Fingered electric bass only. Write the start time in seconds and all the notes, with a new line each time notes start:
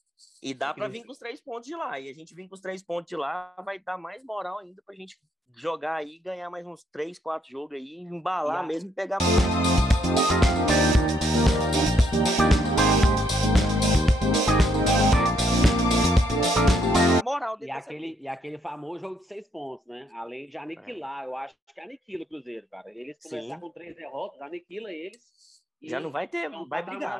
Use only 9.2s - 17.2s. Already playing: F2
9.78 C2
10.04 F2
10.30 F2
10.69 D#2
10.95 D#2
11.21 D#2
11.86 A#1
11.99 muted fingered electric bass stroke
12.12 D#2
12.39 D#2
12.77 G#1
13.30 G#1
13.95 D#2
14.21 G#1
14.47 G#1
14.86 G#1
15.13 A#1
15.38 A#1
16.04 F2
16.17 muted fingered electric bass stroke
16.30 A#1
16.56 A#1
16.95 F2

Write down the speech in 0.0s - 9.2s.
E dá para vir com os três pontos de lá. E a gente vir com os três pontos de lá vai dar mais moral ainda pra gente jogar aí, ganhar mais uns três, quatro jogos aí, embalar E a- mesmo e pegar